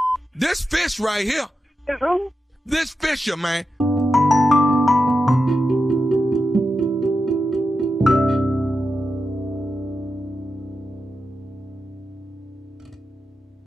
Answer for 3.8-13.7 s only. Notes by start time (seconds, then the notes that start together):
Already playing: G2 B3 D6
3.80 D4
3.97 B3
4.14 D3 B5
4.31 B3 A5
4.50 D4 D6
4.69 B3
4.87 D4 B5
5.07 B3
5.27 C3 C6
5.47 E4
5.69 G4
5.90 E4
6.11 G4
6.32 E4
6.55 G3
6.79 E4
7.02 G4
7.27 E4
7.52 G4
7.79 E4
8.00 C2 G2
8.06 C4 G4 E6
8.11 D5 E5